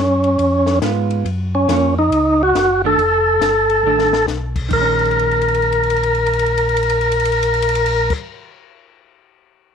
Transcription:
Already playing: F#2 C#4
0.24 ride
0.38 F2, ride
0.66 snare
0.82 G#2 G#3 B3 F4, snare, hi-hat pedal, ride
1.10 ride
1.25 F#2, ride
1.55 C#4
1.68 F2 F3 A#3 C#4, snare, hi-hat pedal, ride
1.99 D#4
2.10 C#2, ride
2.43 F#4
2.54 F#1, snare, hi-hat pedal, ride
2.84 D#3 A3 D4 A4
2.97 F1, ride
3.41 G1, snare, hi-hat pedal, ride
3.70 ride
3.84 A1 D#3 A3 D4
3.99 snare
4.13 snare
4.27 B1, snare, hi-hat pedal
4.56 kick, crash
4.69 A#1 D#3, kick, crash
4.73 G#3 A#4
4.81 C#4
4.99 crash
5.05 ride
5.11 crash
5.19 ride
5.31 crash
5.42 ride
5.48 crash
5.54 ride
5.62 crash
5.72 ride
5.83 crash
5.90 ride
5.96 crash
6.03 ride
6.15 crash
6.26 ride
6.33 crash
6.39 ride
6.46 crash
6.58 ride
6.69 crash
6.77 ride
6.83 crash
6.89 ride
7.01 crash
7.12 ride
7.20 crash
7.25 ride
7.32 crash
7.43 ride
7.54 crash
7.62 ride
7.69 crash
7.75 ride
7.86 crash
8.10 kick, crash

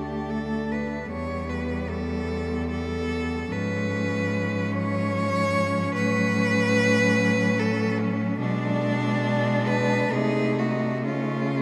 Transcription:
Already playing: D2 A3 D4 G4
0.30 A4
0.72 B4
1.11 E2 G3 B3 C#5
1.50 B4
1.90 A4
2.70 A4
3.52 G#2 F3 C#4 B4
4.72 C#5
5.95 A2 F#3 B4
7.59 A4
8.00 C#4
8.40 B2 G#3 D4
9.67 B4
10.12 C3 A3 D#4 G#4
10.59 F#4
11.04 C#3 C#4 F4

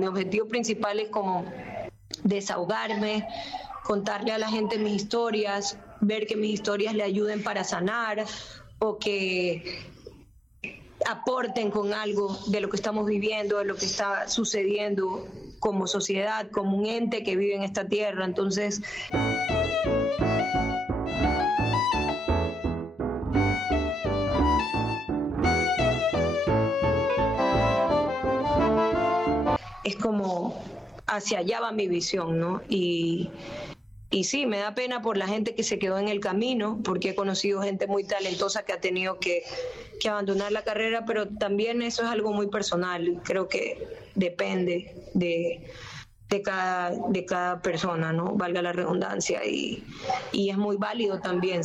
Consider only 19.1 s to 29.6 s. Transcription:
19.13 A1 A2 E3 B3 C#4 A4 F#5
19.48 E1 E2 E3 B3 C#4 A4 E5
19.84 A1 A2 E3 B3 C#4 A4 C#5
20.12 D5
20.19 A1 A2 E3 A3 C#4 F#4 E5
20.40 F#5
20.54 A1 A2 E3 A3 C#4 F#4
20.89 A1 A2 E3 A3 C#4 F#4
21.07 B1 E5
21.11 B1 C2
21.15 C2 C#2
21.23 D2 D3 E3 A3 D4 F#4 F#5
21.40 G#5
21.57 A1 A2 E3 A3 D4 F#4 A5
21.74 B5
21.92 D2 D3 E3 A3 D4 F#4 A5
22.09 E5
22.28 E2 E3 A3 C#4 A4
22.64 E2 E3 G#3 B3 G#4
22.99 B1 B2 E3 G#3 B3 G#4
23.21 E1 E2
23.26 F1 F2
23.30 F#1 F#2
23.34 G1 G2 D3 A3 B3 G4 F#5
23.70 D2 D3 A3 B3 G4 E5
24.04 G1 G2 D3 A3 B3 G4 D5
24.26 B1
24.31 C2 C#2 B5
24.38 D2 D3 E3 A3 D4 F#4 B5
24.59 A5
24.73 A1 A2 E3 A3 D4 F#4
25.08 D2 D3 E3 A3 D4 F#4
25.30 C#2
25.34 D2 D#2
25.38 D#2 E2
25.43 E2 E3 G#3 B3 F#4 F#5
25.77 B1 B2 E3 G#3 B3 F#4 E5
26.13 E2 E3 G#3 B3 F#4 D5
26.47 A1 A2 E3 A3 C#4 A4 C#5
26.82 E1 E2 E3 A3 C#4 A4
27.10 B4
27.17 A1 A2 E3 A3 C#4 A4
27.37 G3 C4 E4 E5
27.52 A1 A2 E3 A3 C4 G4
27.88 E1 E2 E3 A3 C4 D4 G4 D5
28.07 C4 C5
28.23 A1 A2 E3 A3 C4 G4 C5
28.43 B1 D4 D5
28.49 C2
28.53 C#2
28.58 D2 D3 E3 A3 D4 E4 F4 E5
28.77 E4 E5
28.92 A1 A2 E3 A3 D4 F4 F5
29.26 D2 D3 E3 A3 D4 F4
29.45 G#1 F3 B3 D4 D5
29.52 A1

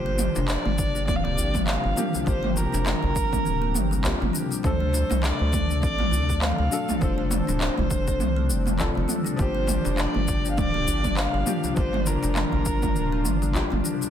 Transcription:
Already playing: G1 F3 A#3 D4 G4 C5
0.06 A#3
0.18 F3, mid tom, djembe slap, djembe tone, shaker
0.36 F1 D4, djembe slap, shaker
0.48 D4 D5, clap, shaker
0.65 G1 G3, mid tom
0.78 D3, kick, djembe tone, shaker
0.95 D4, shaker
1.07 D1 C4 D5, kick, mid tom, shaker
1.16 F5
1.24 A#3 D5, djembe tone
1.37 G1 F3, djembe bass, shaker
1.54 G3, kick, mid tom, shaker
1.67 A#3 F5, clap, shaker
1.84 G1 G3
1.96 F3 A#3 D4 G4, mid tom, shaker
2.13 G3, djembe tone, shaker
2.24 G1 F3 G3 A#3 C4 C5, kick, shaker
2.29 G4
2.43 A#3, mid tom
2.56 F3 A#4, djembe slap, djembe tone, shaker
2.73 F1 D4, djembe slap, shaker
2.86 D4, clap, mid tom, shaker
3.03 G1 G3, djembe bass
3.15 D3, kick, djembe tone, shaker
3.32 D4, kick, mid tom, shaker
3.45 D1 C4, shaker
3.62 A#3
3.74 G1 F3, mid tom, djembe slap, shaker
3.91 G3, djembe tone, shaker
4.03 F3 A#3 G4, clap, djembe bass, shaker
4.20 G1 G3, mid tom, djembe slap
4.33 D4, shaker
4.51 G3, djembe slap, shaker
4.62 D2 F#3 A3 D4 A4 C5, kick, mid tom, shaker
4.66 A4
4.80 A3
4.93 F3, djembe slap, djembe tone, shaker
5.10 C2 D4, mid tom, djembe slap, shaker
5.22 D4 D5, clap, shaker
5.39 D2 F#3
5.52 D3, kick, mid tom, djembe tone, shaker
5.69 D4, shaker
5.82 A1 C4 D5, kick, shaker
5.99 A3, mid tom, djembe tone
6.11 D2 F3, djembe bass, shaker
6.29 F#3, kick, shaker
6.41 A3 F5, clap, mid tom, shaker
6.59 D2 F#3
6.71 F#3 D4 A4, shaker
6.88 F#3, mid tom, djembe tone, shaker
7.00 F1 F3 G3 C4 D4 A4 C5, kick, shaker
7.18 A3
7.31 F3 C5, mid tom, djembe slap, djembe tone, shaker
7.47 D1 D4, djembe slap, shaker
7.60 D4, clap, shaker
7.78 F1 G3, mid tom, djembe bass
7.90 D3, kick, djembe tone, shaker
8.08 D4, kick, shaker
8.20 C2 C4, mid tom, shaker
8.37 A3
8.49 F1 G3, djembe slap, shaker
8.66 A3, mid tom, djembe tone, shaker
8.79 F3 D4 A4, clap, djembe bass, shaker
8.95 F1 A3, djembe slap
9.08 G3, mid tom, shaker
9.25 D4, djembe slap, shaker
9.36 G1 F3 G3 A#3 G4 C5, kick, shaker
9.41 G4
9.55 A#3
9.67 F3, mid tom, djembe slap, djembe tone, shaker
9.85 F1 D4, djembe slap, shaker
9.98 D4 D5, clap, shaker
10.14 G1 G3, mid tom
10.27 D3, kick, djembe tone, shaker
10.45 D4, shaker
10.51 F5
10.57 D1 A#3 D5, kick, mid tom, shaker
10.74 A#3, djembe tone
10.87 G1 F3, djembe bass, shaker
11.04 G3, kick, mid tom, shaker
11.17 A#3 F5, clap, shaker
11.34 G1 G3
11.46 F3 A#3 D4 G4, mid tom, shaker
11.64 G3, djembe tone, shaker
11.75 G1 F3 G3 A#3 F4 C5, kick, shaker
11.79 G4
11.93 A#3, mid tom
12.06 F3 A#4, djembe slap, djembe tone, shaker
12.23 F1 D4, djembe slap, shaker
12.36 D4, clap, mid tom, shaker
12.52 G1 G3, djembe bass
12.65 D3, kick, djembe tone, shaker
12.82 D4, kick, mid tom, shaker
12.96 D1 A#3, shaker
13.12 A#3
13.25 G1 F3, mid tom, djembe slap, shaker
13.42 G3, djembe tone, shaker
13.54 F3 A#3 G4, clap, djembe bass, shaker
13.71 G1 G3, mid tom, djembe slap
13.84 D4, shaker
14.01 G3, djembe slap, shaker

